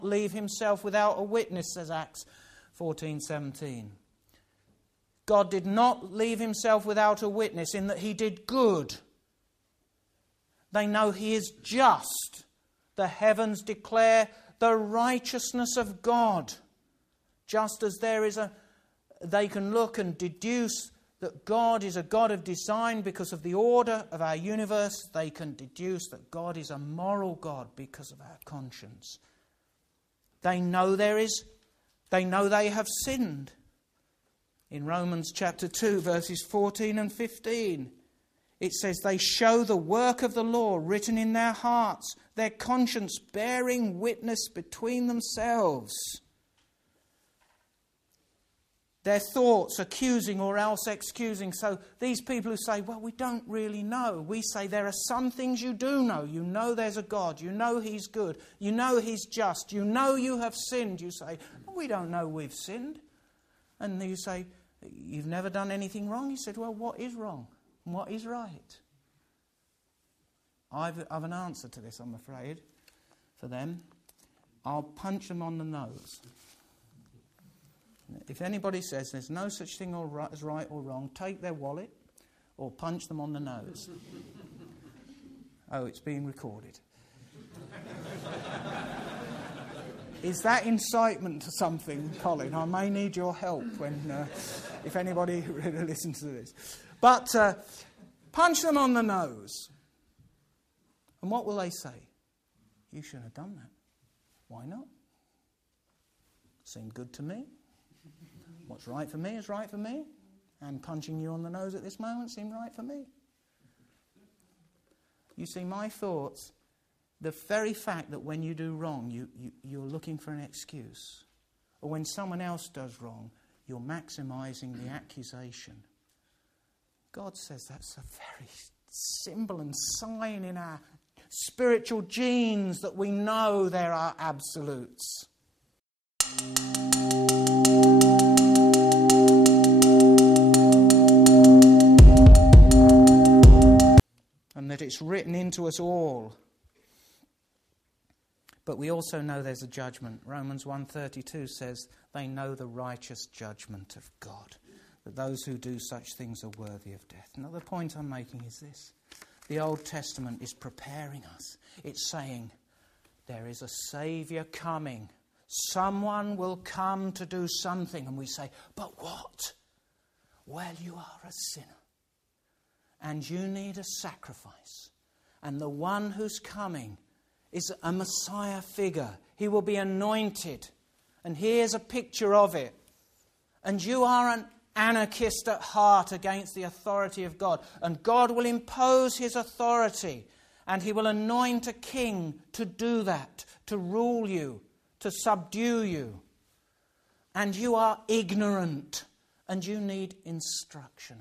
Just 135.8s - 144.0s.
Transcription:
136.20 C4, closed hi-hat
136.25 G4
136.32 D#5
136.38 closed hi-hat
136.48 G5
136.56 closed hi-hat
136.75 closed hi-hat
136.93 closed hi-hat
137.11 closed hi-hat
137.29 closed hi-hat
137.47 closed hi-hat
137.65 closed hi-hat
137.83 closed hi-hat
138.01 closed hi-hat
138.19 closed hi-hat
138.37 closed hi-hat
138.55 closed hi-hat
138.74 closed hi-hat
138.92 closed hi-hat
139.10 closed hi-hat
139.28 closed hi-hat
139.46 closed hi-hat
139.64 closed hi-hat
139.82 closed hi-hat
140.00 closed hi-hat
140.18 closed hi-hat
140.36 closed hi-hat
140.54 closed hi-hat
140.72 closed hi-hat
140.90 closed hi-hat
141.08 closed hi-hat
141.26 closed hi-hat
141.44 closed hi-hat
141.62 closed hi-hat
141.80 closed hi-hat
141.99 kick, closed hi-hat
142.17 closed hi-hat
142.26 kick
142.35 closed hi-hat
142.53 kick, closed hi-hat
142.71 closed hi-hat
142.89 closed hi-hat
143.07 closed hi-hat
143.25 closed hi-hat
143.43 kick, closed hi-hat
143.62 closed hi-hat
143.80 closed hi-hat

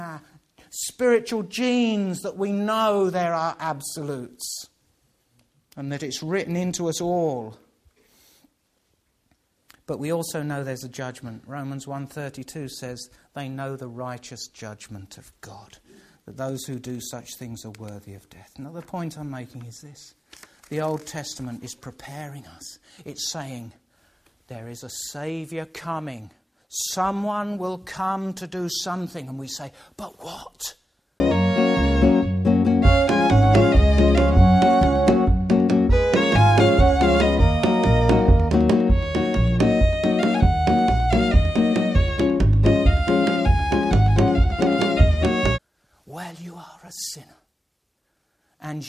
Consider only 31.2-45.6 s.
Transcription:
Already playing: C#2 B3 D#5
31.29 F#2 A#3 C#5
31.56 F#3 A#3 C#4 F#4
31.77 C#2
32.01 F#3 A#3 C#4 F#4
32.22 F#2
32.45 F#3 A#3 C#4 F#4
32.65 F#3 A#3 C#4 F#4
32.82 C#2 C#4 F5, davul low
33.08 F3 G#3 C#4 F4 G#5, davul high
33.20 davul high
33.28 G#1 C#4 F#5, davul high
33.43 davul high
33.53 F3 G#3 C#4 F4 F5, davul high
33.65 davul high
33.72 G#3 D#5, davul low
33.76 C#2
33.97 F3 G#3 C#4 F4, davul high
34.08 davul high
34.15 F3 G#3 C#4 F4 F5, davul high
34.34 F#5, davul low
34.38 F#2 C#4
34.61 F#3 A#3 C#4 F#4, davul high
34.73 davul high
34.81 C#2, davul high
34.95 davul high
35.07 F#3 A#3 C#4 F#4, davul high
35.27 F#2, davul low
35.49 F#3 A#3 C#4 F#4, davul high
35.60 davul high
35.69 F#3 A#3 C#4 F#4, davul high
35.88 C#2 G#3 B4, davul low
36.13 F3 G#3 A#3 C#4 F4 C#5, davul high
36.23 davul high
36.32 G#1 F4 G#5, davul high
36.46 davul high
36.57 F3 G#3 C#4 F4 F5, davul high
36.61 C#4
36.69 davul high
36.78 C#2 C#4 F#5, davul low
37.00 F3 G#3 C#4 F4 F5, davul high
37.11 davul high
37.19 F3 G#3 B3 C#4 F4 D#5, davul high
37.39 D#2 A#3 D#5, davul low
37.63 F#3 A#3 D#4 F#4, davul high
37.74 davul high
37.84 A#1, davul high
37.96 davul high
38.09 F#3 A#3 D#4 F#4, davul high
38.19 davul high
38.28 D#2, davul low
38.40 davul high
38.51 F#3 A#3 D#4 F#4, davul high
38.61 davul high
38.69 F#3 A#3 D#4 F#4, davul high
38.80 davul high
38.89 D#2 C#5, davul low
39.03 davul high
39.15 F#3 A#3 D#4 F#4, davul high
39.25 davul high
39.34 A#1, davul high
39.47 davul high
39.59 F#3 A#3 D#4 F#4 D#5, davul high
39.71 davul high
39.81 D#2, davul low
39.93 davul high
40.03 F#3 A#3 D#4 F#4, davul high
40.19 F#3 F5, davul high
40.23 A#3 D#4 F#4
40.34 G#5, davul high
40.40 D#2 F#5, davul low
40.67 F#3 A#3 D#4 F#4, davul high
40.79 davul high
40.88 A#1, davul high
41.00 davul high
41.10 F#3 A#3 D#4 F5, davul high
41.15 F#4
41.24 davul high
41.31 D#2 D#5, davul low
41.45 davul high
41.56 F#3 A#3 D#4 F#4, davul high
41.75 F#3 A#3 D#4 F#4, davul high
41.86 davul high
41.95 C#2 C#5, davul low
42.08 davul high
42.18 F3 G#3 C#4 F4, davul high
42.30 davul high
42.40 G#1, davul high
42.53 davul high
42.63 F3 G#3 C#4 F4 D#5, davul high
42.76 davul high
42.85 C#2 F5, davul low
42.97 davul high
43.07 F3 G#3 C#4 F4, davul high
43.26 F3 G#3 C#4 F4, davul high
43.38 davul high
43.45 C#2 G#5, davul low
43.59 davul high
43.71 F3 G#3 C#4 F4, davul high
43.83 davul high
43.91 G#1 F#5, davul high
44.06 G#5, davul high
44.16 F3 G#3 C#4 F4 F#5, davul high
44.28 davul high
44.35 C#2 F5, davul low
44.43 F#5
44.50 F5, davul high
44.58 F3 G#3 C#4 F4 F#5, davul high
44.66 F5
44.73 davul high
44.78 F3 G#3 C#4 F4, davul high
44.92 davul high
44.97 D#2 D#5, davul low
45.13 davul high
45.21 F#3 A#3 D#4 F#4 C#5, davul high
45.43 A#1, davul high

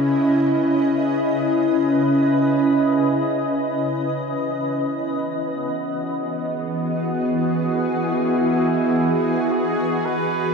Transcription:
Already playing: C#3 C#4 E4 B4 D#5
1.40 G#4
1.90 B4
2.93 G#4
3.92 E3
4.45 B3
5.21 F#4
5.55 G#4
8.04 E4
9.52 G#4
10.05 B4

